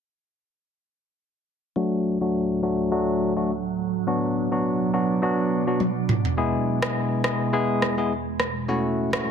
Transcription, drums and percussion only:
5.80 high tom
6.09 mid tom
6.25 floor tom
6.82 cross-stick
7.24 cross-stick
7.82 cross-stick
8.40 cross-stick
9.13 cross-stick

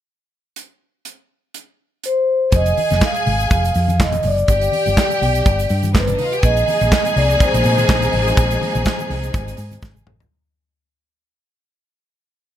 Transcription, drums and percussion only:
0.56 closed hi-hat
1.05 closed hi-hat
1.54 closed hi-hat
2.04 closed hi-hat
2.52 kick, closed hi-hat, shaker
2.66 closed hi-hat, muted conga, shaker
2.77 open hi-hat, high conga
2.90 snare, closed hi-hat, high conga, shaker
3.01 kick, snare, clap, shaker
3.14 closed hi-hat, shaker
3.26 open hi-hat, low conga
3.40 closed hi-hat, shaker
3.50 kick, closed hi-hat, muted conga, shaker
3.64 closed hi-hat, muted conga, shaker
3.74 open hi-hat, shaker
3.88 closed hi-hat, high conga, shaker
4.00 kick, snare, clap, shaker
4.12 closed hi-hat, muted conga, high conga, low conga, shaker
4.23 open hi-hat, low conga
4.38 closed hi-hat, shaker
4.48 kick, closed hi-hat, shaker
4.61 closed hi-hat, shaker
4.72 open hi-hat, high conga
4.86 closed hi-hat, high conga, shaker
4.97 kick, snare, clap, shaker
5.10 closed hi-hat, muted conga, shaker
5.21 open hi-hat, low conga
5.35 closed hi-hat, shaker
5.46 kick, closed hi-hat, muted conga, shaker
5.59 closed hi-hat, shaker
5.69 open hi-hat, shaker
5.83 closed hi-hat, high conga, shaker
5.95 kick, snare, clap, shaker
6.08 closed hi-hat, muted conga, high conga, low conga, shaker
6.18 open hi-hat, low conga
6.33 closed hi-hat, shaker
6.43 kick, closed hi-hat, muted conga, shaker
6.57 closed hi-hat, shaker
6.68 open hi-hat, high conga
6.81 closed hi-hat, high conga, shaker
6.92 kick, snare, clap, shaker
7.05 closed hi-hat, muted conga, shaker
7.17 open hi-hat, low conga
7.30 closed hi-hat, shaker
7.40 kick, closed hi-hat, muted conga, shaker
7.54 closed hi-hat, muted conga, shaker
7.63 open hi-hat, shaker
7.78 closed hi-hat, high conga, shaker
7.89 kick, snare, clap, shaker
8.02 closed hi-hat, muted conga, high conga, low conga, shaker
8.12 open hi-hat, low conga
8.27 closed hi-hat, shaker
8.37 kick, closed hi-hat, muted conga, shaker
8.51 closed hi-hat, shaker
8.61 open hi-hat, high conga
8.75 closed hi-hat, high conga, shaker
8.85 kick, snare, clap, shaker
8.99 closed hi-hat, muted conga, high conga, shaker
9.10 open hi-hat, low conga
9.23 closed hi-hat, shaker
9.34 kick, closed hi-hat, muted conga, shaker
9.48 closed hi-hat, muted conga, shaker
9.57 open hi-hat, shaker
9.71 closed hi-hat, high conga, shaker
9.82 kick, snare, shaker
9.95 muted conga, high conga, low conga, shaker
10.06 mid tom, low conga
10.20 floor tom, shaker

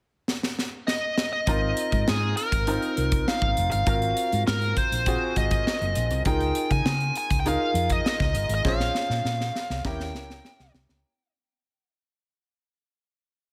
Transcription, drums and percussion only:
0.28 snare
0.43 snare
0.59 snare
0.88 snare
1.18 snare
1.47 kick, closed hi-hat
1.77 closed hi-hat
1.92 kick, closed hi-hat
2.08 snare
2.37 closed hi-hat
2.52 kick, closed hi-hat
2.67 closed hi-hat
2.82 closed hi-hat
2.97 closed hi-hat
3.12 kick, closed hi-hat
3.28 snare
3.42 kick
3.57 closed hi-hat
3.72 closed hi-hat
3.87 kick, closed hi-hat
4.02 closed hi-hat
4.17 closed hi-hat
4.32 closed hi-hat
4.47 snare
4.62 closed hi-hat
4.77 kick, closed hi-hat
4.92 closed hi-hat
5.06 kick, closed hi-hat
5.36 kick, closed hi-hat
5.51 kick, closed hi-hat
5.67 snare
5.82 closed hi-hat
5.95 closed hi-hat
6.11 closed hi-hat
6.25 kick, closed hi-hat
6.41 closed hi-hat
6.55 closed hi-hat
6.71 kick, closed hi-hat
6.86 snare
7.00 closed hi-hat
7.15 closed hi-hat
7.31 kick, closed hi-hat
7.46 closed hi-hat
7.75 closed hi-hat
7.90 kick, closed hi-hat
8.06 snare
8.20 kick, snare
8.35 closed hi-hat
8.49 closed hi-hat
8.65 kick, snare
8.80 snare
8.95 snare
9.10 snare
9.25 snare
9.41 snare
9.55 snare
9.70 snare
9.85 kick, snare
10.00 snare
10.15 snare
10.30 snare
10.45 snare
10.60 snare
10.75 snare
10.89 snare

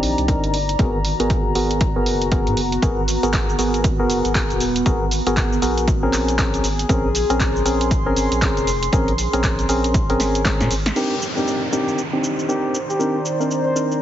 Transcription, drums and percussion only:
0.03 open hi-hat
0.18 closed hi-hat
0.28 kick, closed hi-hat
0.44 closed hi-hat
0.54 open hi-hat
0.69 closed hi-hat
0.79 kick, closed hi-hat
1.05 open hi-hat
1.20 closed hi-hat
1.30 kick, closed hi-hat
1.55 open hi-hat
1.71 closed hi-hat
1.81 kick, closed hi-hat
2.06 open hi-hat
2.22 closed hi-hat
2.32 kick, closed hi-hat
2.47 closed hi-hat
2.57 open hi-hat
2.72 closed hi-hat
2.82 kick, closed hi-hat, shaker
3.08 open hi-hat, shaker
3.23 closed hi-hat, shaker
3.33 kick, clap, closed hi-hat, shaker
3.49 shaker
3.59 open hi-hat, shaker
3.74 closed hi-hat, shaker
3.84 kick, closed hi-hat, shaker
4.10 open hi-hat, shaker
4.25 closed hi-hat, shaker
4.35 kick, clap, closed hi-hat, shaker
4.50 closed hi-hat, shaker
4.60 open hi-hat, shaker
4.76 closed hi-hat, shaker
4.86 kick, closed hi-hat, shaker
5.11 open hi-hat, shaker
5.27 closed hi-hat, shaker
5.37 kick, clap, closed hi-hat, shaker
5.53 shaker
5.62 open hi-hat, shaker
5.78 closed hi-hat, shaker
5.88 kick, closed hi-hat, shaker
6.13 clap, open hi-hat, shaker
6.28 closed hi-hat, shaker
6.38 kick, clap, closed hi-hat, shaker
6.54 closed hi-hat, shaker
6.64 open hi-hat, shaker
6.79 closed hi-hat, shaker
6.89 kick, closed hi-hat, shaker
7.15 open hi-hat, shaker
7.30 closed hi-hat, shaker
7.40 kick, clap, closed hi-hat, shaker
7.56 shaker
7.66 open hi-hat, shaker
7.81 closed hi-hat, shaker
7.91 kick, closed hi-hat, shaker
8.16 open hi-hat, shaker
8.32 closed hi-hat, shaker
8.42 kick, clap, closed hi-hat, shaker
8.57 closed hi-hat, shaker
8.67 open hi-hat, shaker
8.83 closed hi-hat, shaker
8.93 kick, closed hi-hat, shaker
9.08 closed hi-hat
9.18 open hi-hat, shaker
9.33 closed hi-hat, shaker
9.43 kick, clap, closed hi-hat, shaker
9.59 closed hi-hat, shaker
9.69 open hi-hat, shaker
9.84 closed hi-hat, shaker
9.94 kick, closed hi-hat, shaker
10.10 closed hi-hat
10.20 snare, open hi-hat, shaker
10.35 closed hi-hat, shaker
10.45 kick, snare, clap, closed hi-hat, shaker
10.61 snare, closed hi-hat, shaker
10.71 open hi-hat, shaker
10.86 snare, closed hi-hat, shaker
10.96 crash, shaker
11.22 shaker
11.38 shaker
11.48 shaker
11.73 shaker
11.88 shaker
11.98 shaker
12.24 shaker
12.39 shaker
12.49 shaker
12.75 shaker
12.90 shaker
13.00 shaker
13.26 shaker
13.41 shaker
13.51 shaker
13.76 shaker
13.92 shaker

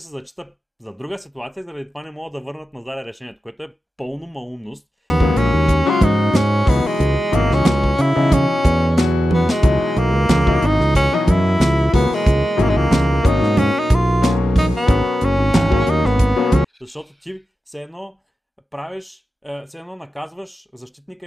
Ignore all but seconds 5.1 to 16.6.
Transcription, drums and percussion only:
5.20 kick
5.36 closed hi-hat
5.68 kick, closed hi-hat, muted conga
6.01 kick, closed hi-hat, muted conga, high conga
6.34 snare, closed hi-hat, high conga
6.67 kick, open hi-hat
7.00 closed hi-hat, muted conga
7.33 closed hi-hat, low conga
7.51 snare
7.65 snare, closed hi-hat, muted conga, high conga
7.84 kick
7.99 closed hi-hat
8.32 kick, closed hi-hat, muted conga, high conga, low conga
8.65 kick, closed hi-hat
8.97 snare, closed hi-hat
9.31 high tom, high conga
9.49 snare
9.63 kick, closed hi-hat
9.96 closed hi-hat
10.29 snare, closed hi-hat, muted conga, high conga
10.47 kick
10.62 closed hi-hat
10.81 snare
10.95 kick, closed hi-hat, muted conga
11.27 kick, closed hi-hat, muted conga, high conga
11.60 snare, closed hi-hat, high conga
11.94 kick, open hi-hat
12.13 snare
12.26 kick, closed hi-hat, muted conga
12.58 closed hi-hat, low conga
12.91 snare, closed hi-hat, muted conga, high conga
13.25 kick, closed hi-hat
13.43 snare
13.57 closed hi-hat, muted conga, high conga, low conga
13.90 kick, closed hi-hat, muted conga
14.23 snare, closed hi-hat
14.56 kick, open hi-hat, high conga
14.88 kick, closed hi-hat
15.21 closed hi-hat
15.54 snare, closed hi-hat, muted conga, high conga
15.72 kick
15.87 closed hi-hat
16.05 snare
16.19 kick, closed hi-hat, muted conga
16.52 kick, closed hi-hat, muted conga, high conga

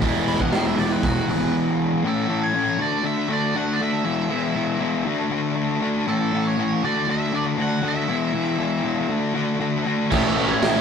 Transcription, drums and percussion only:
0.02 kick, open hi-hat
0.28 snare, open hi-hat
0.40 kick
0.52 snare, open hi-hat
0.78 open hi-hat
1.03 kick, open hi-hat
1.29 open hi-hat
10.12 kick, crash
10.62 snare, open hi-hat

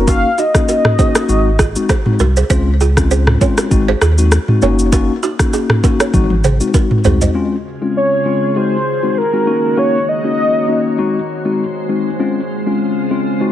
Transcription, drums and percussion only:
0.08 kick, shaker
0.38 shaker
0.55 kick, cross-stick, shaker
0.68 shaker
0.85 cross-stick, mid tom
0.99 kick, shaker
1.15 cross-stick, shaker
1.29 shaker
1.59 kick, cross-stick, shaker
1.76 shaker
1.89 kick, cross-stick, shaker
2.06 mid tom
2.19 shaker
2.36 shaker
2.50 kick, shaker
2.80 shaker
2.97 kick, cross-stick, shaker
3.11 shaker
3.27 cross-stick, mid tom
3.41 kick, shaker
3.58 cross-stick, shaker
3.71 kick, shaker
4.01 cross-stick, shaker
4.18 shaker
4.32 cross-stick, shaker
4.48 mid tom
4.62 shaker
4.79 shaker
4.92 kick, shaker
5.23 shaker
5.39 kick, cross-stick, shaker
5.53 shaker
5.69 cross-stick, mid tom
5.84 kick, shaker
6.00 cross-stick, shaker
6.14 kick, high tom, shaker
6.30 high tom
6.44 mid tom, shaker
6.60 shaker
6.74 kick, shaker
6.91 mid tom
7.04 floor tom, shaker
7.21 floor tom, shaker

